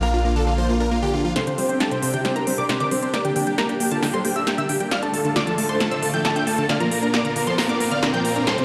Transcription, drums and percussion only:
1.36 snare soft
1.36 closed hi-hat medium
1.47 closed hi-hat soft
1.58 open hi-hat medium
1.69 closed hi-hat soft
1.80 snare soft
1.80 closed hi-hat medium
1.91 closed hi-hat soft
2.03 open hi-hat loud
2.14 closed hi-hat soft
2.25 snare soft
2.25 closed hi-hat medium
2.36 closed hi-hat soft
2.47 open hi-hat loud
2.58 closed hi-hat soft
2.69 snare soft
2.69 closed hi-hat medium
2.80 closed hi-hat soft
2.91 open hi-hat loud
3.03 closed hi-hat soft
3.14 snare soft
3.14 closed hi-hat medium
3.25 closed hi-hat soft
3.36 open hi-hat loud
3.47 closed hi-hat soft
3.58 snare medium
3.58 closed hi-hat medium
3.69 closed hi-hat soft
3.80 open hi-hat loud
3.91 closed hi-hat soft
4.03 snare medium
4.03 open hi-hat medium
4.14 closed hi-hat soft
4.25 open hi-hat loud
4.36 closed hi-hat soft
4.47 snare medium
4.47 closed hi-hat medium
4.58 closed hi-hat soft
4.69 open hi-hat loud
4.80 closed hi-hat soft
4.91 snare medium
4.91 closed hi-hat medium
5.03 closed hi-hat soft
5.14 open hi-hat loud
5.25 closed hi-hat soft
5.36 snare medium
5.36 closed hi-hat medium
5.47 closed hi-hat soft
5.58 open hi-hat loud
5.69 closed hi-hat soft
5.80 snare medium
5.80 closed hi-hat medium
5.92 closed hi-hat soft
6.03 open hi-hat loud
6.14 closed hi-hat soft
6.25 snare medium
6.25 closed hi-hat medium
6.36 closed hi-hat soft
6.47 open hi-hat loud
6.58 closed hi-hat soft
6.69 snare medium
6.69 closed hi-hat medium
6.80 closed hi-hat soft
6.92 open hi-hat loud
7.03 closed hi-hat soft
7.14 snare medium
7.14 closed hi-hat medium
7.25 closed hi-hat soft
7.36 open hi-hat loud
7.47 closed hi-hat soft
7.58 snare medium
7.58 open hi-hat medium
7.69 closed hi-hat soft
7.80 open hi-hat loud
7.92 closed hi-hat soft
8.03 snare medium
8.03 closed hi-hat medium
8.14 closed hi-hat soft
8.25 open hi-hat loud
8.36 closed hi-hat soft
8.47 snare medium
8.47 closed hi-hat medium
8.58 closed hi-hat soft

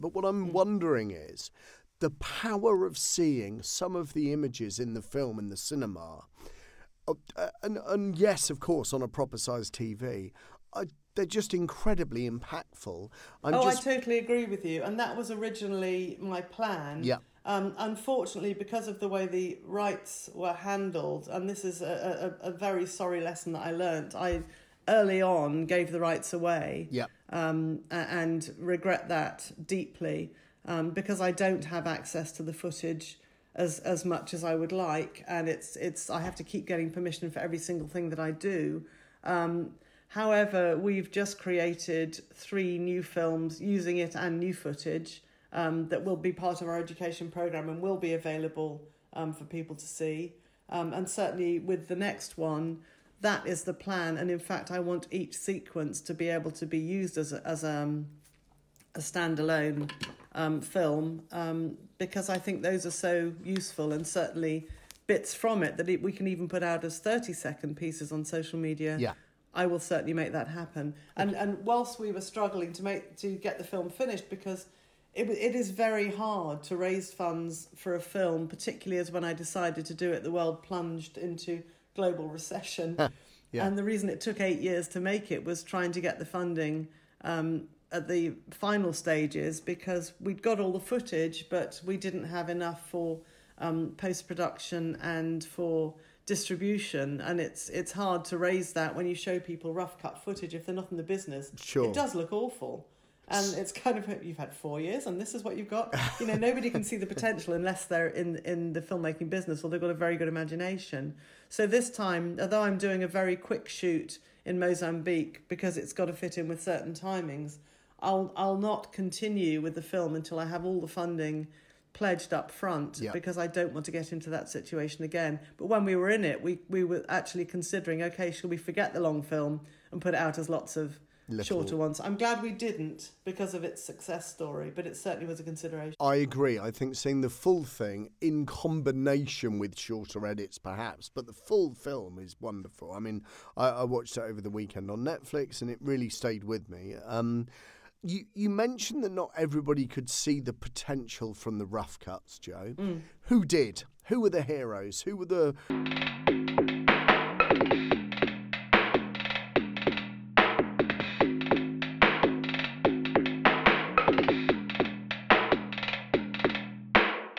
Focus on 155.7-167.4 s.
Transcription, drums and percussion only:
155.86 closed hi-hat soft
155.91 closed hi-hat medium
155.96 closed hi-hat medium
156.01 closed hi-hat medium
156.07 closed hi-hat medium
156.27 kick loud
156.27 closed hi-hat medium
156.48 closed hi-hat medium
156.58 kick loud
156.68 closed hi-hat medium
156.88 snare medium
156.88 clap medium
157.09 snare loud
157.09 clap loud
157.09 closed hi-hat medium
157.40 cross-stick loud
157.50 kick loud
157.50 closed hi-hat medium
157.56 closed hi-hat medium
157.61 kick medium
157.61 closed hi-hat medium
157.66 closed hi-hat medium
157.71 kick medium
157.71 open hi-hat medium
157.92 kick loud
157.92 closed hi-hat medium
158.12 closed hi-hat medium
158.17 closed hi-hat medium
158.22 kick medium
158.22 closed hi-hat medium
158.28 closed hi-hat medium
158.53 closed hi-hat medium
158.73 snare loud
158.73 clap loud
158.73 closed hi-hat medium
158.94 kick medium
158.94 closed hi-hat medium
159.15 closed hi-hat medium
159.20 closed hi-hat medium
159.25 closed hi-hat medium
159.30 closed hi-hat medium
159.35 closed hi-hat medium
159.56 kick loud
159.56 closed hi-hat medium
159.77 closed hi-hat medium
159.82 closed hi-hat medium
159.87 kick loud
159.87 closed hi-hat medium
159.92 closed hi-hat medium
159.97 closed hi-hat medium
160.38 snare loud
160.38 clap loud
160.38 closed hi-hat medium
160.59 kick medium
160.79 kick loud
160.79 closed hi-hat soft
160.90 kick medium
160.90 closed hi-hat medium
161.00 kick medium
161.00 open hi-hat medium
161.20 kick loud
161.20 closed hi-hat medium
161.41 closed hi-hat medium
161.46 closed hi-hat medium
161.51 kick loud
161.51 closed hi-hat medium
161.56 closed hi-hat medium
161.82 closed hi-hat medium
162.02 snare loud
162.02 clap loud
162.02 closed hi-hat medium
162.23 kick medium
162.23 closed hi-hat medium
162.44 closed hi-hat medium
162.49 closed hi-hat medium
162.54 closed hi-hat medium
162.59 closed hi-hat medium
162.64 closed hi-hat medium
162.85 kick loud
162.85 closed hi-hat medium
163.05 closed hi-hat medium
163.16 kick medium
163.26 closed hi-hat medium
163.46 snare loud
163.46 clap medium
163.67 snare loud
163.67 clap loud
163.67 closed hi-hat medium
163.98 cross-stick loud
164.08 kick loud
164.08 closed hi-hat medium
164.13 closed hi-hat medium
164.18 kick loud
164.18 closed hi-hat medium
164.23 closed hi-hat medium
164.28 kick medium
164.28 open hi-hat medium
164.49 kick loud
164.49 closed hi-hat medium
164.70 closed hi-hat medium
164.75 closed hi-hat medium
164.80 kick medium
164.80 closed hi-hat medium
164.85 closed hi-hat medium
165.11 closed hi-hat medium
165.31 snare loud
165.31 clap loud
165.31 closed hi-hat medium
165.52 kick medium
165.52 closed hi-hat medium
165.72 closed hi-hat soft
165.78 closed hi-hat medium
165.83 closed hi-hat medium
165.88 closed hi-hat medium
165.93 closed hi-hat medium
166.14 kick loud
166.14 closed hi-hat medium
166.34 closed hi-hat medium
166.39 closed hi-hat medium
166.44 kick loud
166.44 closed hi-hat medium
166.49 closed hi-hat medium
166.55 closed hi-hat medium
166.95 snare loud
166.95 clap loud
166.95 closed hi-hat medium

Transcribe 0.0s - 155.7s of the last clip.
But what I'm mm. wondering is the power of seeing some of the images in the film in the cinema. Uh, uh and, and yes, of course, on a proper sized TV. I they're just incredibly impactful. I'm oh, just... I totally agree with you. And that was originally my plan. Yeah. Um, unfortunately, because of the way the rights were handled, and this is a, a, a very sorry lesson that I learnt, I early on gave the rights away. Yeah. Um, and regret that deeply um, because I don't have access to the footage as as much as I would like, and it's it's I have to keep getting permission for every single thing that I do. Um, However, we've just created three new films using it and new footage um, that will be part of our education program and will be available um, for people to see. Um, and certainly with the next one, that is the plan. And in fact, I want each sequence to be able to be used as a, as a, um, a standalone um, film um, because I think those are so useful and certainly bits from it that it, we can even put out as 30 second pieces on social media. Yeah I will certainly make that happen. And and whilst we were struggling to make to get the film finished because it it is very hard to raise funds for a film, particularly as when I decided to do it, the world plunged into global recession. yeah. And the reason it took eight years to make it was trying to get the funding um, at the final stages because we'd got all the footage, but we didn't have enough for um, post production and for distribution and it's it's hard to raise that when you show people rough cut footage if they're not in the business sure it does look awful and it's kind of you've had four years and this is what you've got you know nobody can see the potential unless they're in in the filmmaking business or they've got a very good imagination so this time although i'm doing a very quick shoot in mozambique because it's got to fit in with certain timings i'll i'll not continue with the film until i have all the funding pledged up front yeah. because I don't want to get into that situation again. But when we were in it, we, we were actually considering okay, shall we forget the long film and put it out as lots of Little. shorter ones? I'm glad we didn't because of its success story, but it certainly was a consideration. I agree. I think seeing the full thing in combination with shorter edits, perhaps, but the full film is wonderful. I mean, I, I watched it over the weekend on Netflix and it really stayed with me. Um, you you mentioned that not everybody could see the potential from the rough cuts, Jo. Mm. Who did? Who were the heroes? Who were the